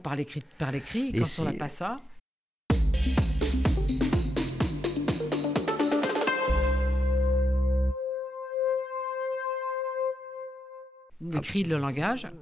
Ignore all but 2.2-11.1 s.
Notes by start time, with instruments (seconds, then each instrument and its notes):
2.70 analog synth bass C2, synth arpeggio sound A#4, kick, snare, closed hi-hat, tambourine
2.82 synth arpeggio sound C4, closed hi-hat
2.94 synth arpeggio sound C5, open hi-hat
3.06 synth arpeggio sound C4, closed hi-hat
3.17 synth arpeggio sound C4, kick, snare, closed hi-hat, tambourine
3.30 synth arpeggio sound C4, closed hi-hat
3.41 synth arpeggio sound A4, snare, open hi-hat, tambourine
3.53 synth arpeggio sound C4, closed hi-hat
3.65 analog synth bass F1, synth arpeggio sound C4, kick, snare, closed hi-hat, tambourine
3.77 synth arpeggio sound G4, closed hi-hat
3.88 synth arpeggio sound C4, open hi-hat, tambourine
4.01 synth arpeggio sound C4, snare, closed hi-hat
4.13 synth arpeggio sound F4, kick, snare, closed hi-hat, tambourine
4.25 synth arpeggio sound C4, closed hi-hat
4.36 synth arpeggio sound C4, snare, open hi-hat, tambourine
4.49 closed hi-hat
4.60 analog synth bass G1, synth arpeggio sound D4, kick, snare, closed hi-hat, tambourine
4.72 synth arpeggio sound D4, closed hi-hat
4.84 synth arpeggio sound F4, snare, open hi-hat, tambourine
4.96 synth arpeggio sound D4, closed hi-hat
5.08 synth arpeggio sound D4, kick, snare, closed hi-hat, tambourine
5.20 synth arpeggio sound A#4, closed hi-hat
5.32 synth arpeggio sound D4, snare, open hi-hat, tambourine
5.44 synth arpeggio sound D4, closed hi-hat
5.56 analog synth bass D2, synth arpeggio sound D4, kick, snare, closed hi-hat, tambourine
5.68 synth arpeggio sound A4, snare, closed hi-hat
5.80 synth arpeggio sound D4, snare, open hi-hat, tambourine
5.91 synth arpeggio sound D4, snare, closed hi-hat
6.02 synth arpeggio sound C5, kick, snare, closed hi-hat, tambourine
6.09 snare
6.15 synth arpeggio sound D4, snare, closed hi-hat
6.21 snare
6.27 analog synth bass C2, synth arpeggio sound C5, kick, crash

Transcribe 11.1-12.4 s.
écrit le langage.